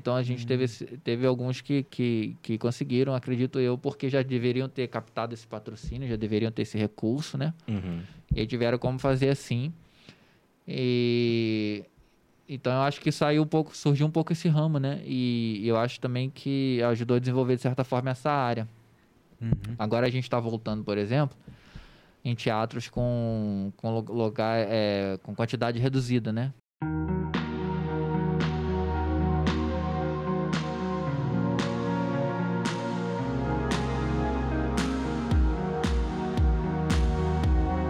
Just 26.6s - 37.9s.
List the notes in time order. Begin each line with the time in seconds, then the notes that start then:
26.82 D#2 D#3 F#4 A#4
27.08 F#3
27.35 A#3, snare
27.61 F#3
27.88 D#3
28.14 F#3
28.41 A#3, snare
28.68 F#3
28.94 D#3 C5
29.21 F#3
29.47 A#3, snare
29.74 F#3
30.01 D#3
30.27 F#3
30.54 A#3, snare
30.80 F#3
31.06 A#2 C#3 F3 C#4 A#4
31.33 F3
31.60 A#3, snare
31.86 F3
32.13 C#3
32.39 F3
32.66 A#3, snare
32.92 F3
33.19 C2 C3 A#3 G#4
33.45 D#3
33.72 G#3, snare
33.99 D#3
34.25 C3
34.52 D#4
34.78 C4, snare
35.05 D#3
35.31 D#2 D#3 F#4, kick
35.58 F#3
35.84 A#3, kick, snare
36.11 F#3
36.37 D#3, kick
36.64 F#3
36.90 A#3, kick, snare
37.17 F#3
37.44 D#3 C4, kick
37.70 F#3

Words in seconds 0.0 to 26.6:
Então a gente teve, esse- teve alguns que, que, que conseguiram, acredito eu, porque já deveriam ter captado esse patrocínio, já deveriam ter esse recurso, né? Uhum. E tiveram como fazer assim. E então eu acho que saiu um pouco, surgiu um pouco esse ramo, né? E eu acho também que ajudou a desenvolver de certa forma essa área. Uhum. Agora a gente está voltando, por exemplo, em teatros com, com lugar é, com quantidade reduzida, né?